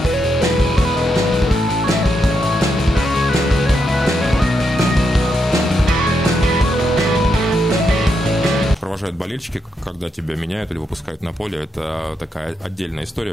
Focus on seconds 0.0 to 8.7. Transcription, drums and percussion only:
0.05 kick medium
0.05 open hi-hat soft
0.24 open hi-hat soft
0.41 snare medium
0.41 open hi-hat medium
0.60 kick medium
0.60 open hi-hat soft
0.78 kick medium
0.78 open hi-hat medium
0.97 open hi-hat soft
1.15 snare medium
1.15 open hi-hat soft
1.33 open hi-hat soft
1.42 kick medium
1.51 kick medium
1.51 open hi-hat medium
1.70 open hi-hat soft
1.88 snare loud
1.88 open hi-hat medium
2.06 kick medium
2.06 open hi-hat soft
2.24 kick medium
2.24 open hi-hat medium
2.42 open hi-hat soft
2.61 snare medium
2.61 open hi-hat medium
2.79 open hi-hat soft
2.88 kick medium
2.97 kick medium
2.97 open hi-hat medium
3.15 open hi-hat soft
3.33 snare medium
3.33 open hi-hat medium
3.51 kick medium
3.51 open hi-hat soft
3.69 kick loud
3.69 open hi-hat medium
3.88 open hi-hat soft
4.06 snare medium
4.06 open hi-hat medium
4.24 open hi-hat soft
4.33 kick medium
4.42 kick medium
4.42 open hi-hat medium
4.60 open hi-hat soft
4.78 snare medium
4.78 open hi-hat medium
4.96 kick medium
4.96 open hi-hat soft
5.15 kick medium
5.15 open hi-hat medium
5.34 open hi-hat soft
5.52 snare medium
5.52 open hi-hat medium
5.71 open hi-hat soft
5.79 kick medium
5.88 kick medium
5.88 crash medium
6.07 open hi-hat soft
6.25 snare loud
6.25 open hi-hat medium
6.43 kick medium
6.43 open hi-hat soft
6.61 kick loud
6.61 open hi-hat medium
6.79 open hi-hat soft
6.97 snare medium
6.97 open hi-hat medium
7.15 open hi-hat soft
7.25 kick medium
7.34 kick medium
7.34 open hi-hat medium
7.52 open hi-hat soft
7.70 snare loud
7.70 open hi-hat medium
7.88 kick medium
7.88 open hi-hat soft
8.07 kick loud
8.07 open hi-hat medium
8.25 open hi-hat soft
8.44 snare medium
8.44 open hi-hat medium
8.62 open hi-hat soft
8.71 kick medium

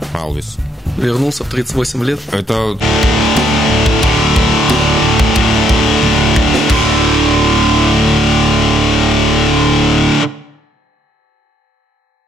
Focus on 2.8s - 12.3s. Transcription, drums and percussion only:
3.03 kick medium
3.36 snare loud
3.36 ride bell medium
3.86 kick medium
4.03 kick loud
4.03 ride bell medium
4.36 kick medium
4.69 snare loud
4.69 ride bell medium
5.20 kick medium
5.36 kick loud
5.36 ride bell medium
5.69 kick medium
6.03 high tom medium
6.36 kick medium
6.54 snare medium
6.70 kick loud
6.70 crash medium

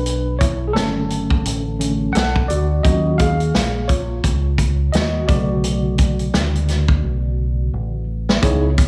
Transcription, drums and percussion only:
0.06 closed hi-hat medium
0.41 kick medium
0.41 closed hi-hat medium
0.76 snare medium
0.76 closed hi-hat medium
1.10 closed hi-hat medium
1.30 kick medium
1.45 closed hi-hat medium
1.81 closed hi-hat medium
2.15 snare loud
2.15 closed hi-hat medium
2.36 kick medium
2.50 closed hi-hat medium
2.85 kick loud
2.85 closed hi-hat medium
3.19 kick medium
3.19 closed hi-hat medium
3.40 closed hi-hat soft
3.55 snare loud
3.55 closed hi-hat medium
3.89 kick medium
3.89 closed hi-hat medium
4.24 kick medium
4.24 closed hi-hat medium
4.58 kick medium
4.58 closed hi-hat medium
4.93 snare loud
4.93 closed hi-hat medium
5.28 kick loud
5.28 closed hi-hat medium
5.64 closed hi-hat medium
5.98 kick medium
5.98 closed hi-hat medium
6.19 closed hi-hat soft
6.34 snare medium
6.34 closed hi-hat medium
6.55 closed hi-hat soft
6.68 snare soft
6.68 closed hi-hat medium
6.88 kick medium
8.29 snare medium
8.43 kick loud
8.43 closed hi-hat medium
8.78 kick medium
8.78 closed hi-hat medium

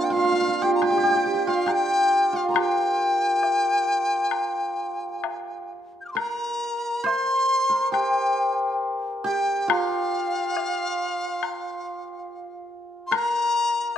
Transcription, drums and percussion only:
0.82 high woodblock soft
1.68 high woodblock soft
2.56 high woodblock medium
3.43 low woodblock soft
4.31 high woodblock medium
5.24 high woodblock soft
5.24 low woodblock soft
6.17 high woodblock medium
7.06 low woodblock soft
7.94 high woodblock soft
9.70 high woodblock medium
10.57 low woodblock soft
11.43 high woodblock medium
13.12 high woodblock medium

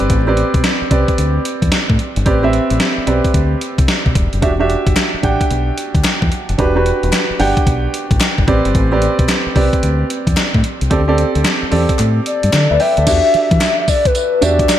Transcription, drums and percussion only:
0.00 closed hi-hat soft
0.10 kick loud
0.10 closed hi-hat medium
0.37 closed hi-hat medium
0.54 kick loud
0.54 closed hi-hat soft
0.64 snare loud
0.64 closed hi-hat medium
0.91 kick medium
0.91 closed hi-hat medium
1.08 kick medium
1.08 closed hi-hat medium
1.18 closed hi-hat medium
1.45 closed hi-hat medium
1.62 kick loud
1.62 closed hi-hat medium
1.72 snare loud
1.72 closed hi-hat medium
1.90 kick medium
1.99 closed hi-hat medium
2.16 closed hi-hat medium
2.26 kick loud
2.26 closed hi-hat medium
2.53 closed hi-hat medium
2.70 closed hi-hat medium
2.80 snare loud
2.80 closed hi-hat medium
3.07 closed hi-hat medium
3.25 kick medium
3.25 closed hi-hat medium
3.34 kick medium
3.34 closed hi-hat medium
3.61 closed hi-hat medium
3.78 kick loud
3.78 closed hi-hat medium
3.88 snare loud
3.88 closed hi-hat medium
4.06 kick medium
4.15 kick loud
4.15 closed hi-hat medium
4.33 closed hi-hat medium
4.42 kick loud
4.42 closed hi-hat medium
4.70 closed hi-hat medium
4.87 kick medium
4.87 closed hi-hat medium
4.96 snare loud
4.96 clap medium
4.96 closed hi-hat medium
5.23 kick medium
5.23 closed hi-hat medium
5.41 kick medium
5.41 closed hi-hat medium
5.51 closed hi-hat medium
5.78 closed hi-hat medium
5.95 kick loud
5.95 closed hi-hat medium
6.04 snare loud
6.04 clap medium
6.04 closed hi-hat medium
6.22 kick medium
6.32 closed hi-hat medium
6.49 closed hi-hat soft
6.59 kick loud
6.59 closed hi-hat medium
6.86 closed hi-hat medium
7.03 closed hi-hat soft
7.13 snare loud
7.13 clap medium
7.13 closed hi-hat medium
7.40 open hi-hat medium
7.57 kick medium
7.57 closed hi-hat soft
7.67 kick loud
7.67 closed hi-hat medium
7.94 closed hi-hat medium
8.11 kick loud
8.11 closed hi-hat medium
8.20 snare loud
8.20 clap medium
8.20 closed hi-hat medium
8.38 kick medium
8.48 kick medium
8.48 closed hi-hat medium
8.65 closed hi-hat medium
8.75 kick loud
8.75 closed hi-hat medium
9.02 closed hi-hat medium
9.19 kick loud
9.19 closed hi-hat medium
9.29 snare loud
9.29 clap medium
9.29 closed hi-hat medium
9.56 kick medium
9.56 open hi-hat medium
9.73 kick medium
9.73 closed hi-hat soft
9.83 closed hi-hat medium
10.10 closed hi-hat medium
10.27 kick loud
10.27 closed hi-hat medium
10.37 snare loud
10.37 clap medium
10.37 closed hi-hat medium
10.54 kick medium
10.64 closed hi-hat medium
10.81 closed hi-hat soft
10.91 kick loud
10.91 closed hi-hat medium
11.18 closed hi-hat medium
11.35 closed hi-hat soft
11.45 snare loud
11.45 clap medium
11.45 closed hi-hat medium
11.72 open hi-hat medium
11.89 kick medium
11.89 closed hi-hat medium
11.99 clap medium
11.99 closed hi-hat medium
12.26 closed hi-hat medium
12.43 closed hi-hat medium
12.53 snare loud
12.53 clap medium
12.53 closed hi-hat medium
12.80 open hi-hat medium
12.97 closed hi-hat soft
13.07 kick loud
13.07 closed hi-hat medium
13.07 crash medium
13.07 tambourine medium
13.34 closed hi-hat medium
13.51 kick loud
13.51 closed hi-hat medium
13.61 snare loud
13.61 clap medium
13.61 closed hi-hat medium
13.61 tambourine medium
13.88 kick medium
13.88 open hi-hat medium
13.88 tambourine medium
14.05 kick medium
14.05 closed hi-hat medium
14.15 closed hi-hat medium
14.15 tambourine medium
14.42 closed hi-hat medium
14.42 tambourine medium
14.59 kick loud
14.59 closed hi-hat medium
14.69 snare loud
14.69 clap medium
14.69 closed hi-hat medium
14.69 tambourine loud

